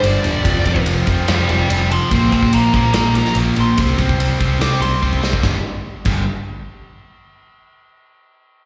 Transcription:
Already playing: overdriven electric guitar A#3
0.02 picked electric bass G1, overdriven electric guitar G2 D3 G3, ride
0.06 lead electric guitar D5
0.22 picked electric bass E1, overdriven electric guitar G2 D3 G3, ride
0.43 picked electric bass F1, overdriven electric guitar F2 C3 F3, kick, ride
0.65 picked electric bass F1, overdriven electric guitar F2 C3 F3, kick, ride
0.76 kick
0.86 picked electric bass F1, overdriven electric guitar F2 C3 F3, ride
1.07 picked electric bass F1, overdriven electric guitar F2 C3 F3, kick, ride
1.28 overdriven electric guitar F2 C3 F3, picked electric bass F2, lead electric guitar D5 G5, snare, ride
1.48 picked electric bass F1, overdriven electric guitar F2 C3 F3, lead electric guitar D5 G5, ride
1.68 picked electric bass F1, overdriven electric guitar F2 C3 F3, lead electric guitar D5, ride
1.72 lead electric guitar G5
1.89 overdriven electric guitar F2 C3 F3, lead electric guitar A5 C6, ride
2.10 picked electric bass A#1, overdriven electric guitar A#2 F3 A#3, kick, ride
2.14 lead electric guitar G5 C6
2.31 picked electric bass A#1, overdriven electric guitar A#2 F3 A#3, lead electric guitar G5 C6, kick, ride
2.43 kick
2.52 picked electric bass A#1, overdriven electric guitar A#2 F3 A#3, lead electric guitar A#5 D6, ride
2.73 picked electric bass A#1, overdriven electric guitar A#2 F3 A#3, lead electric guitar A#5 D6, kick, ride
2.94 picked electric bass A#1, overdriven electric guitar A#2 F3 A#3, lead electric guitar A#5 D6, snare, ride
3.14 overdriven electric guitar A#2 F3 A#3, lead electric guitar A#5, ride
3.26 snare
3.35 picked electric bass A#1, overdriven electric guitar A#2 F3 A#3, ride
3.56 picked electric bass A#1, overdriven electric guitar A#2 F3 A#3, ride
3.60 lead electric guitar C6
3.77 picked electric bass C2, overdriven electric guitar C3 G3 C4, kick, ride
3.96 picked electric bass C2, overdriven electric guitar C3 G3 C4, kick, ride
4.09 kick
4.18 picked electric bass C2, overdriven electric guitar C3 G3 C4, ride
4.39 picked electric bass C2, overdriven electric guitar C3 G3 C4, kick, ride
4.59 overdriven electric guitar C3 G3 C4, picked electric bass C3, lead electric guitar D6, snare, ride
4.80 picked electric bass C2, overdriven electric guitar C3 G3 C4, lead electric guitar C6, ride
5.00 picked electric bass C2, overdriven electric guitar C3 G3 C4, kick
5.13 kick
5.21 overdriven electric guitar C3 G3 C4, snare
5.33 kick
5.43 picked electric bass G1, overdriven electric guitar G2 D3 G3, kick, snare
6.05 picked electric bass G1, overdriven electric guitar G2 D3 G3, kick, crash

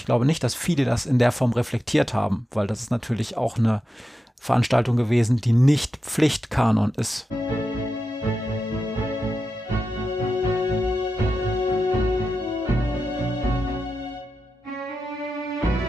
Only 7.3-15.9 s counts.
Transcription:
Already playing: french horn section C#4, violin section C#5 E5
7.49 double bass section A1, cello section A2, viola section A4
7.74 double bass section A1, cello section A2, viola section A4
8.23 double bass section A1, cello section A2, french horn section A3, viola section A4
8.48 double bass section A1, cello section A2, viola section A4
8.72 double bass section A1, cello section A2, viola section E4
8.96 double bass section A1, cello section A2, french horn section C#4, viola section A4
9.21 double bass section A1, cello section A2, viola section A4
9.69 double bass section A1, cello section A2, french horn section F#4, viola section F#4, violin section C#5 F#5, taiko
9.94 double bass section A1, cello section A2, viola section F#4
10.20 double bass section A1, cello section A2, viola section C#4
10.44 double bass section A1, cello section A2, viola section F#4
10.68 double bass section A1, cello section A2, viola section F#4
10.83 taiko
11.18 double bass section A1, cello section A2, viola section F#4, french horn section F#4, taiko
11.43 double bass section A1, cello section A2, viola section F#4
11.67 double bass section A1, cello section A2, viola section C#4
11.93 double bass section A1, cello section A2, viola section F#4, taiko
12.17 double bass section A1, cello section A2, viola section F#4
12.41 french horn section E4
12.66 double bass section B1, timpani B2, cello section B2, french horn section D4, viola section F#4, violin section C#5 F#5, taiko
12.93 double bass section B1, cello section B2, viola section F#4
13.17 double bass section B1, cello section B2, viola section D4
13.41 double bass section B1, cello section B2, french horn section C#4, viola section F#4, taiko
13.66 double bass section B1, cello section B2, viola section F#4
14.65 cello section C#4, french horn section C#4
14.90 cello section D4, french horn section D4
15.62 double bass section B1, trombone section F#3 B3, cello section E4, french horn section E4, viola section F#4 B4, violin section D5 B5, taiko

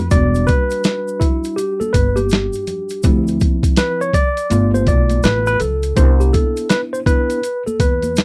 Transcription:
0.10 upright bass E1, tine electric piano G3 D4 F#4 D5, kick, closed hi-hat, shaker
0.35 closed hi-hat, shaker
0.47 tine electric piano B4, kick, closed hi-hat, high conga, shaker
0.70 closed hi-hat, shaker
0.84 snare, closed hi-hat, shaker
1.08 shaker
1.20 tine electric piano E4, kick, closed hi-hat, low conga, shaker
1.44 closed hi-hat, shaker
1.56 tine electric piano G4, closed hi-hat, shaker
1.80 tine electric piano A4, high conga, shaker
1.93 upright bass G1, tine electric piano B4, kick, closed hi-hat, shaker
2.16 tine electric piano G4, closed hi-hat, high conga, shaker
2.29 snare, closed hi-hat, shaker
2.53 closed hi-hat, shaker
2.67 closed hi-hat, low conga, shaker
2.89 closed hi-hat, shaker
3.03 upright bass D2, tine electric piano F3 C4 E4, kick, closed hi-hat, shaker
3.27 closed hi-hat, shaker
3.40 kick, closed hi-hat, high conga, shaker
3.63 kick, closed hi-hat, shaker
3.76 tine electric piano B4, snare, closed hi-hat, shaker
4.01 tine electric piano C#5, shaker
4.13 tine electric piano D5, kick, closed hi-hat, low conga, shaker
4.37 closed hi-hat, shaker
4.50 upright bass G1, tine electric piano A3 B3 F4, closed hi-hat, shaker
4.74 tine electric piano C5, high conga, shaker
4.87 upright bass B1, tine electric piano D5, kick, closed hi-hat, shaker
5.10 closed hi-hat, high conga, shaker
5.23 upright bass A1, tine electric piano B4, snare, closed hi-hat, shaker
5.47 tine electric piano B4, closed hi-hat, shaker
5.60 upright bass C#2, tine electric piano A4, closed hi-hat, low conga, shaker
5.83 closed hi-hat, shaker
5.96 upright bass C2, tine electric piano B3 D4 E4 C5, kick, closed hi-hat, shaker
6.20 tine electric piano G4, closed hi-hat, shaker
6.33 tine electric piano A4, kick, closed hi-hat, high conga, shaker
6.57 closed hi-hat, shaker
6.69 tine electric piano B4, snare, closed hi-hat, shaker
6.93 tine electric piano C5, shaker
7.06 tine electric piano B3 D4 E4 B4, kick, closed hi-hat, low conga, shaker
7.30 closed hi-hat, shaker
7.43 closed hi-hat, shaker
7.66 tine electric piano A4, high conga, shaker
7.80 upright bass E2, tine electric piano B4, kick, closed hi-hat, shaker
8.02 closed hi-hat, high conga, shaker
8.16 snare, closed hi-hat, shaker

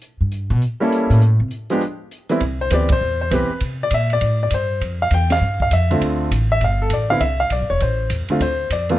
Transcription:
0.02 closed hi-hat
0.21 upright bass G2
0.32 closed hi-hat
0.50 upright bass B2
0.62 closed hi-hat
0.80 grand piano G3 A#3 C#4 E4 A4
0.92 closed hi-hat
1.10 upright bass A2, closed hi-hat
1.22 closed hi-hat
1.40 upright bass C3
1.51 closed hi-hat
1.70 grand piano F3 G#3 B3 D4 G4, closed hi-hat
1.81 closed hi-hat
2.11 closed hi-hat
2.29 grand piano E3 G3 B3 C4 E4, closed hi-hat
2.40 upright bass C2, kick, ride
2.61 grand piano C5
2.70 upright bass D2, grand piano E3 B3 C4 G4, kick, hi-hat pedal, ride
2.75 grand piano D5
2.89 grand piano C5, kick, ride
3.01 upright bass E2
3.21 grand piano C5
3.31 upright bass C2, grand piano E3 B3 C4 G4 B4, kick, hi-hat pedal, ride
3.50 muted upright bass stroke
3.60 upright bass C3, kick, ride
3.83 grand piano D5
3.91 upright bass A#2, grand piano E5, kick, hi-hat pedal, ride
4.10 grand piano D5, ride
4.21 upright bass A2, kick, ride
4.43 grand piano D5
4.50 upright bass G2, grand piano C5, kick, hi-hat pedal, ride
4.81 upright bass F2, kick, ride
5.02 grand piano F5
5.11 upright bass E2, grand piano G5, kick, hi-hat pedal, ride
5.30 grand piano F5, snare, ride
5.41 upright bass G2
5.60 grand piano F5, kick
5.71 upright bass F2, grand piano E5, kick, hi-hat pedal, ride
5.91 grand piano D3 A3 C4 F4, ride
6.01 upright bass D2, kick, ride
6.31 upright bass A1, kick, hi-hat pedal, ride
6.52 grand piano E5
6.61 upright bass G1, grand piano F5, kick, ride
6.82 grand piano A4
6.90 upright bass A1, grand piano D5, kick, hi-hat pedal, ride
7.10 grand piano D3 B3 C4 E4 F5
7.20 upright bass C2, grand piano E5, kick, ride
7.40 grand piano F5
7.50 upright bass B1, grand piano D5, kick, hi-hat pedal, ride
7.60 upright bass G1
7.70 upright bass E1, grand piano C#5
7.80 upright bass A1, grand piano C5, kick, ride
8.10 upright bass E2, kick, hi-hat pedal, ride
8.28 grand piano D3 A3 C4 F4, muted upright bass stroke, ride
8.40 upright bass D2, grand piano C5, kick, ride
8.70 upright bass F2, grand piano D5, kick, hi-hat pedal, ride
8.89 grand piano E3 A3 B3 F4, ride

